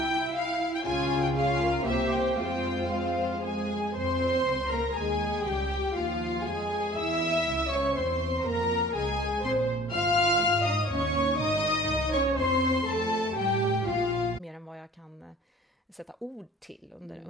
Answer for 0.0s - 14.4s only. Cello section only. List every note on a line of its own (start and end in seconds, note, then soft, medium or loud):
0.00 0.85 E4 medium
0.86 1.34 F4 medium
1.35 1.85 F4 medium
1.86 2.37 G4 medium
2.38 3.44 F4 medium
3.44 3.93 G#3 medium
3.97 4.72 C4 medium
4.72 4.80 A#3 medium
4.97 5.45 G#3 medium
5.47 5.96 G3 medium
5.97 6.45 F3 medium
6.47 6.97 G#3 medium
6.99 7.71 E4 medium
7.73 7.97 C#4 medium
7.98 8.47 C4 medium
8.47 8.96 A#3 medium
8.96 9.43 G#3 medium
9.44 9.52 C4 medium
9.93 10.62 F4 loud
10.66 10.74 D#4 medium
10.91 11.38 C#4 loud
11.39 12.12 D#4 loud
12.14 12.38 C#4 medium
12.39 12.88 C4 medium
12.87 13.36 A3 medium
13.38 13.87 G3 medium
13.87 14.37 F3 medium